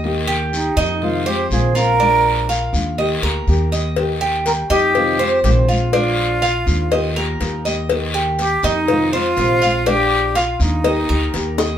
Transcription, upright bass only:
X:1
M:4/4
L:1/8
Q:1/4=122
K:Eb
V:1 name="Upright bass" clef=bass
E,,3 F,,3 B,,,2- | B,,,3 E,,2 D,, E,,2- | E,,3 F,,3 B,,,2- | B,,,3 E,,3 E,,2- |
E,,3 F,,3 B,,,2- | B,,,3 E,,2 D,, E,,2 |]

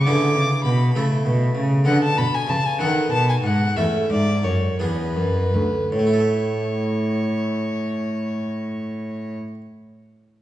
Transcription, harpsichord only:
X:1
M:6/8
L:1/8
Q:3/8=55
K:A
V:1 name="Harpsichord"
[B,EG]3 [A,EA]3 | [B,A]3 [B,A]3 | [A,CA]3 [B,DG]3 | [A,,A,EAe]6- |
[A,,A,EAe]6 |]
V:2 name="Harpsichord" clef=bass
D, C, B,, C, B,, C, | D, B,, C, ^D, B,, G,, | E,, G,, F,, E,, F,, D,, | z6 |
z6 |]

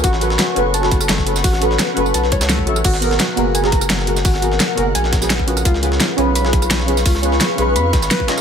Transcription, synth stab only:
X:1
M:4/4
L:1/16
Q:1/4=171
K:G#dor
V:1 name="Synth stab"
[CF=AB]2 [CFAB]4 [CFAB]3 [CFAB]4- [CFAB] [CFAB] z | z2 [CF=AB]4 [CFAB]4- [CFAB] z3 [CFA=e] z | z2 [B,FGA]4 [B,FGA]3 [B,FGa]4- [B,FGa] [B,FGA] z | z2 [B,FGA]4 [B,FGA]4- [B,FGA] [B,FGB]3 [CEGB]2- |
[CEGB]2 [CEGB]4 [CEGB]3 [CEGB]4- [CEGB] [CEGB] z | z2 [CEGB]4 [CEGB]4- [CEGB] z3 [CEGd] z |]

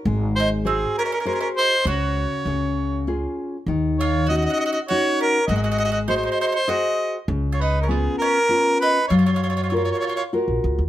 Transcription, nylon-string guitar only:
X:1
M:3/4
L:1/8
Q:"Swing" 1/4=100
K:F#
V:1 name="Nylon-string guitar"
G,2 [FG^B]2 [FGB]2 | C,2 C,2 [CEG]2 | D,2 [CDF]2 [CDF]2 | G,2 [FG^B]2 [FGB]2 |
C,2 [B,CE]2 [B,CE]2 | F,2 [EFA]2 [EFA]2 |]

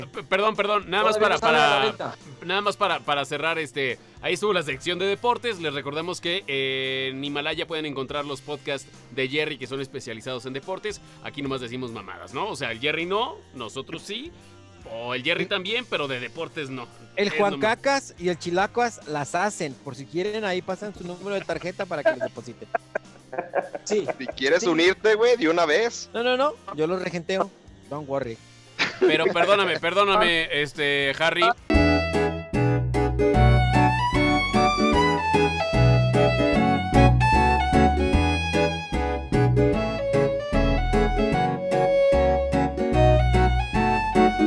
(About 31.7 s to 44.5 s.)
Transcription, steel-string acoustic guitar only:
X:1
M:4/4
L:1/8
Q:"Swing" 1/4=150
K:A
V:1 name="Steel-string acoustic guitar"
[E,B,DG] z [E,B,DG] z [E,B,DG] z [E,B,DG] [B,DG] | [B,,F,A,DF] z [B,,F,A,DF] z [B,,F,A,DF] z [B,,F,A,DF] [A,DF] | [E,B,DG] z [E,B,DG] z [E,B,DG] z [E,B,DG] [B,DG] | [C,E,A,CF] z [C,E,A,CF] z [C,E,A,CF] z [C,E,A,CF] [A,CF] |
[E,B,DG] z [E,B,DG] z [E,B,DG] z [E,B,DG] [B,DG] | [C,E,A,CG] z [C,E,A,CG] z [C,E,A,CG] z [C,E,A,CG] [A,CG] | [C,E,^A,CF] z [C,E,A,CF] z [C,E,A,CF] z [C,E,A,CF] [A,CF] | [B,,F,A,^DF] z [B,,F,A,DF] z [B,,F,A,DF] z [B,,F,A,DF] [A,DF] |]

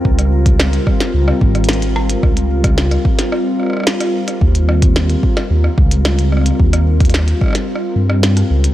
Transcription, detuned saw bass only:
X:1
M:4/4
L:1/8
Q:1/4=110
K:Dblyd
V:1 name="Detuned saw bass" clef=bass
D,,3 z D,, A,,,3 | D,,3 z4 z | E,,3 z E,, D,,3 | E,,3 z2 G,,2 D,, |]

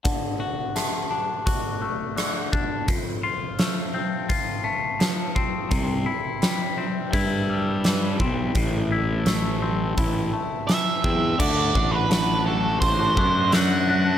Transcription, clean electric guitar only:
X:1
M:4/4
L:1/16
Q:1/4=85
K:Dmix
V:1 name="Clean electric guitar"
D,2 F2 A,2 D2 F2 A,2 D,2 D2 | =F,,2 =F2 A,2 C2 F2 A,2 =F,2 C2 | C,2 E2 G,2 C2 E2 G,2 E,2 C2 | A,,2 E2 A,2 C2 E2 A,2 E,2 C2 |
[D,A,DF] [A,DF] [D,A,DF]2 [D,A,DF]2 [D,A,DF] [A,DF]2 [A,DF] [D,A,DF] [A,DF] [D,A,DF]2 [D,A,DF] [A,DF] |]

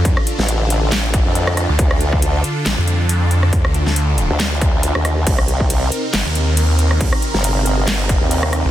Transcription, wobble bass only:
X:1
M:4/4
L:1/16
Q:"Swing 16ths" 1/4=138
K:Dphr
V:1 name="Wobble bass" clef=bass
z3 A,,,8 F,,4 z | D,,6 z2 A,,, z6 z | z6 z D,,6 E,,3 | C,,6 z2 G,,, z6 z |
z3 G,,,8 E,,4 z |]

